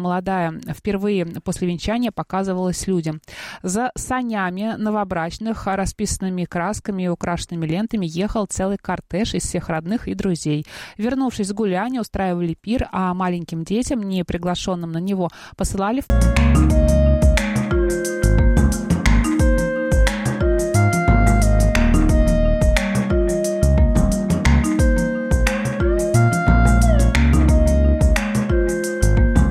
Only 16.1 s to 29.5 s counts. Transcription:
Already playing: A#1 C#5
16.21 open hi-hat, muted conga, shaker
16.36 C#2 A#3, finger snap
16.55 D#4, open hi-hat, low conga, shaker
16.70 A#3 D#5, kick, open hi-hat, shaker
16.88 open hi-hat, high conga, shaker
17.22 C#2, kick, open hi-hat, shaker
17.37 G#3 C#5, finger snap, open hi-hat, shaker
17.55 open hi-hat, low conga, shaker
17.71 F4 C5, kick, muted conga
17.90 open hi-hat, high conga, shaker
18.05 open hi-hat, shaker
18.23 G#1, open hi-hat, muted conga, shaker
18.38 A#3, kick
18.57 C#2 G#3, kick, muted conga, low conga, shaker
18.72 open hi-hat, shaker
18.90 open hi-hat, muted conga, high conga, low conga, shaker
19.06 G#1 A#3, finger snap, muted conga
19.24 D#4, open hi-hat, shaker
19.39 A#3 C5, kick, open hi-hat, shaker
19.58 open hi-hat, high conga, shaker
19.92 G#1, kick, open hi-hat, shaker
20.07 G#3 C#5, finger snap, open hi-hat, shaker
20.25 open hi-hat, low conga, shaker
20.41 F4 D#5, kick
20.59 open hi-hat, high conga, shaker
20.74 G#2 F5, open hi-hat, shaker
20.93 open hi-hat, high conga, shaker
21.08 G#1 A#3, low conga
21.27 G#3, low conga, shaker
21.42 D#5, open hi-hat, shaker
21.60 open hi-hat, muted conga, shaker
21.75 D#1 A#3, finger snap
21.94 D#4, open hi-hat, low conga, shaker
22.09 A#3 D#5, kick, open hi-hat, shaker
22.27 open hi-hat, high conga, shaker
22.61 D#1, kick, open hi-hat, shaker
22.76 G3 C#5, finger snap, open hi-hat, shaker
22.95 open hi-hat, low conga, shaker
23.10 F4 D#5, kick, muted conga
23.29 open hi-hat, high conga, shaker
23.44 open hi-hat, shaker
23.63 C#2, open hi-hat, muted conga, shaker
23.78 A#3, kick
23.95 D#1 G3, kick, muted conga, low conga, shaker
24.12 open hi-hat, shaker
24.30 open hi-hat, muted conga, high conga, low conga, shaker
24.45 C#2 A#3, finger snap, muted conga
24.64 D#4, open hi-hat, shaker
24.79 A#3 C5, kick, open hi-hat, shaker
24.97 open hi-hat, high conga, shaker
25.31 A#1, kick, open hi-hat, shaker
25.46 G#3 C#5, finger snap, open hi-hat, shaker
25.65 open hi-hat, low conga, shaker
25.80 F4 D#5, kick
25.98 open hi-hat, high conga, shaker
26.14 A#2 F5, open hi-hat, shaker
26.32 open hi-hat, high conga, shaker
26.47 A#1 A#3, low conga
26.48 low conga
26.65 G#3, low conga, shaker
26.82 C#5, open hi-hat, shaker
26.99 open hi-hat, muted conga, shaker
27.15 C#2 A#3, finger snap
27.33 D#4, open hi-hat, low conga, shaker
27.48 A#3 D#5, kick, open hi-hat, shaker
27.67 open hi-hat, high conga, shaker
28.01 C#2, kick, open hi-hat, shaker
28.16 G#3 C#5, finger snap, open hi-hat, shaker
28.35 open hi-hat, low conga, shaker
28.49 F4 C5, kick, muted conga
28.68 open hi-hat, high conga, shaker
28.84 open hi-hat, shaker
29.02 G#1, open hi-hat, muted conga, shaker
29.17 A#3, kick
29.36 C#2 G#3, kick, muted conga, low conga, shaker

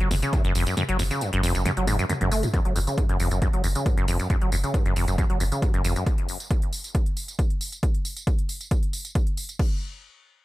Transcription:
0.00 F#1 F#3, closed hi-hat
0.11 F#1 F2, open hi-hat, mid tom, tambourine
0.22 C#3, closed hi-hat, tambourine
0.33 F#2, kick, closed hi-hat, mid tom, tambourine
0.45 F#1 F#2, closed hi-hat
0.55 F#1 F2, open hi-hat, tambourine
0.67 F#2, closed hi-hat, tambourine
0.77 F#2, closed hi-hat, mid tom, tambourine
0.89 F#1 F#3, closed hi-hat
0.99 F#1 F2, open hi-hat, mid tom, tambourine
1.11 C#3, closed hi-hat, tambourine
1.21 F#2, closed hi-hat, tambourine
1.33 F#1 F#2, closed hi-hat
1.43 F#1 F2, open hi-hat, tambourine
1.55 F#1 F#2, closed hi-hat, tambourine
1.65 F#2, closed hi-hat, mid tom, tambourine
1.77 F#1 F#3, closed hi-hat
1.87 F#1 G#2, open hi-hat, mid tom, high tom, tambourine
1.99 F#2, closed hi-hat, tambourine
2.09 F#2, closed hi-hat, mid tom, tambourine
2.21 F#1 F#2, closed hi-hat, mid tom
2.32 F#1 A3, open hi-hat, tambourine
2.43 F#2, closed hi-hat, mid tom, tambourine
2.54 F#2, kick, closed hi-hat, tambourine
2.65 F#1 F#3, closed hi-hat
2.76 F#1 F2, open hi-hat, tambourine
2.87 C#3, closed hi-hat, tambourine
2.98 F#2, kick, closed hi-hat, tambourine
3.09 F#1 F#2, closed hi-hat
3.20 F#1 F2, open hi-hat, tambourine
3.31 F#1 F#2, closed hi-hat, tambourine
3.42 F#2, kick, closed hi-hat, tambourine
3.53 F#1 F#3, closed hi-hat
3.64 F#1 F2, open hi-hat, tambourine
3.75 C#3, closed hi-hat, tambourine
3.86 F#2, kick, closed hi-hat, tambourine
3.97 F#1 F#2, closed hi-hat
4.08 F#1 F2, open hi-hat, tambourine
4.19 F#2, closed hi-hat, tambourine
4.30 F#2, kick, closed hi-hat, tambourine
4.41 F#1 F#3, closed hi-hat
4.52 F#1 F2, open hi-hat, tambourine
4.64 C#3, closed hi-hat, tambourine
4.74 F#2, kick, closed hi-hat, tambourine
4.86 F#1 F#2, closed hi-hat
4.96 F#1 F2, open hi-hat, tambourine
5.08 F#1 F#2, closed hi-hat, tambourine
5.18 F#2, kick, closed hi-hat, tambourine
5.30 F#1 F#3, closed hi-hat
5.40 F#1 F2, open hi-hat, tambourine
5.52 C#3, closed hi-hat, tambourine
5.62 F#2, kick, closed hi-hat, tambourine
5.74 F#1 F#2, closed hi-hat
5.84 F#1 F2, open hi-hat, tambourine
5.96 F#2, closed hi-hat, tambourine
6.06 kick, closed hi-hat, tambourine
6.18 closed hi-hat
6.29 open hi-hat, tambourine
6.40 closed hi-hat, tambourine
6.51 kick, closed hi-hat, tambourine
6.62 closed hi-hat
6.73 open hi-hat, tambourine
6.84 closed hi-hat, tambourine
6.95 kick, closed hi-hat, tambourine
7.06 closed hi-hat
7.17 open hi-hat, tambourine
7.28 closed hi-hat, tambourine
7.39 kick, closed hi-hat, tambourine
7.50 closed hi-hat
7.61 open hi-hat, tambourine
7.72 closed hi-hat, tambourine
7.83 kick, closed hi-hat, tambourine
7.95 closed hi-hat
8.05 open hi-hat, tambourine
8.17 closed hi-hat, tambourine
8.27 kick, closed hi-hat, tambourine
8.39 closed hi-hat
8.49 open hi-hat, tambourine
8.61 closed hi-hat, tambourine
8.71 kick, closed hi-hat, tambourine
8.83 closed hi-hat
8.93 open hi-hat, tambourine
9.05 closed hi-hat, tambourine
9.15 kick, closed hi-hat, tambourine
9.27 closed hi-hat
9.37 open hi-hat, tambourine
9.49 closed hi-hat, tambourine
9.59 kick, crash

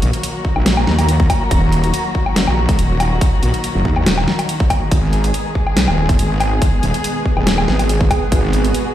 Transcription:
Already playing: D#3 F#3 A#3 F#4 A#5
0.02 A#1, closed hi-hat
0.13 closed hi-hat
0.23 closed hi-hat
0.45 kick
0.56 A#1, low woodblock
0.66 snare, closed hi-hat
0.77 low woodblock
0.87 D#2, snare
0.99 closed hi-hat, low woodblock
1.09 closed hi-hat
1.20 kick
1.30 kick, closed hi-hat, low woodblock
1.51 D#1, kick, closed hi-hat
1.72 closed hi-hat
1.84 closed hi-hat
1.94 closed hi-hat
2.15 kick
2.26 low woodblock
2.36 F#1, snare, closed hi-hat
2.47 A#1, low woodblock
2.69 C#2, kick, closed hi-hat
2.79 D#1, closed hi-hat
3.00 closed hi-hat, low woodblock
3.21 kick, closed hi-hat
3.43 A#1, closed hi-hat
3.54 closed hi-hat
3.64 closed hi-hat
3.75 F#1
3.85 D#2, kick
3.96 low woodblock
4.06 D#1, snare, closed hi-hat
4.18 low woodblock
4.28 snare
4.39 closed hi-hat, low woodblock
4.49 closed hi-hat
4.60 kick
4.70 kick, closed hi-hat, low woodblock
4.91 G#1 G#3 B3 G#4, kick, closed hi-hat
5.10 G#4, closed hi-hat
5.24 closed hi-hat
5.34 closed hi-hat
5.55 kick
5.67 low woodblock
5.77 B1, snare, closed hi-hat
5.88 D#1, low woodblock
6.09 F#1, kick, closed hi-hat
6.19 G#1, closed hi-hat
6.24 G#5
6.40 closed hi-hat, low woodblock
6.62 kick, closed hi-hat
6.83 D#1, closed hi-hat
6.94 closed hi-hat
7.04 closed hi-hat
7.26 kick
7.37 D#1, low woodblock
7.47 snare, closed hi-hat
7.58 low woodblock
7.68 G#1, snare
7.79 closed hi-hat, low woodblock
7.89 closed hi-hat
8.01 kick
8.11 kick, closed hi-hat, low woodblock
8.32 G#1 F#4, kick, closed hi-hat
8.53 closed hi-hat
8.64 closed hi-hat
8.74 closed hi-hat

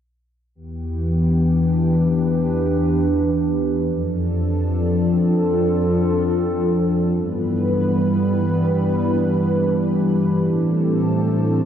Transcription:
0.55 E2 E3 B3 G4
0.91 D4
1.09 B4
1.22 G4
3.84 F2 F3 D4 A4
3.97 C4
4.44 A4
4.58 F4
7.13 G2 E3 G3 B3 B4
7.50 D4
7.74 G4 B4
10.41 A2 A3 C4 A4
11.17 C5

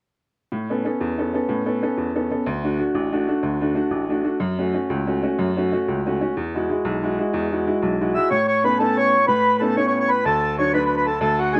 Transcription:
0.52 A2
0.70 B3 C#4 A4
0.85 B3 C#4 A4
1.01 E2
1.18 B3 C#4 A4
1.34 B3 C#4 A4
1.49 A2
1.66 B3 C#4 A4
1.82 B3 C#4 A4
1.97 E2
2.16 B3 C#4 A4
2.31 B3 C#4 A4
2.46 D2
2.63 A3 D4 F#4
2.79 A3 D4 F#4
2.94 A1
3.13 A3 D4 F#4
3.28 A3 D4 F#4
3.43 D2
3.61 A3 D4 F#4
3.74 A3 D4 F#4
3.91 A1
4.09 A3 D4 F#4
4.24 A3 D4 F#4
4.40 F#2
4.59 A3 C#4 F#4
4.73 A3 C#4 F#4
4.90 C#2
5.07 A3 C#4 F#4
5.22 A3 C#4 F#4
5.39 F#2
5.56 A3 C#4 F#4
5.72 A3 C#4 F#4
5.88 C#2
6.06 A3 C#4 F#4
6.21 A3 C#4 F#4
6.37 E2
6.55 G#3 E4 F#4
6.69 G#3 E4 F#4
6.85 B1
7.03 G#3 E4 F#4
7.19 G#3 E4 F#4
7.34 E2
7.52 G#3 E4 F#4
7.67 G#3 E4 F#4
7.82 B1
8.01 G#3 E4 F#4
8.15 G#3 E4 F#4 E5
8.31 A2 C#5
8.48 C#5
8.64 A3 B3 C#4 B4
8.79 A3 B3 C#4 A4
8.97 C#5
9.28 A2 B4
9.58 A3 B3 C#4 A4 B4
9.77 A3 B3 C#4 C#5
9.87 C#5
10.00 C#5
10.09 B4
10.25 D2 A4
10.58 F#3 A3 D4 C#5
10.73 F#3 A3 D4 B4
10.86 B4
10.97 B4
11.06 A4
11.21 D2 A4
11.39 F#4
11.53 F#3 A3 D4 G#4

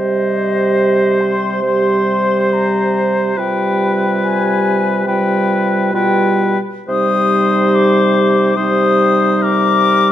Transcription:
Already playing: C3 G3 G4 C5 D#5
1.21 C6
1.62 G3 G4 C5 C6
2.53 A#5
3.36 C3 G3 F4 B4 G5
4.24 G#5
5.06 G3 F4 B4 G5
5.92 B2 G3 F4 B4 G5
6.88 C3 G3 D#4 C5 D#6
7.75 D6
8.56 G3 D#4 C5 D#6
9.42 A#4 D6

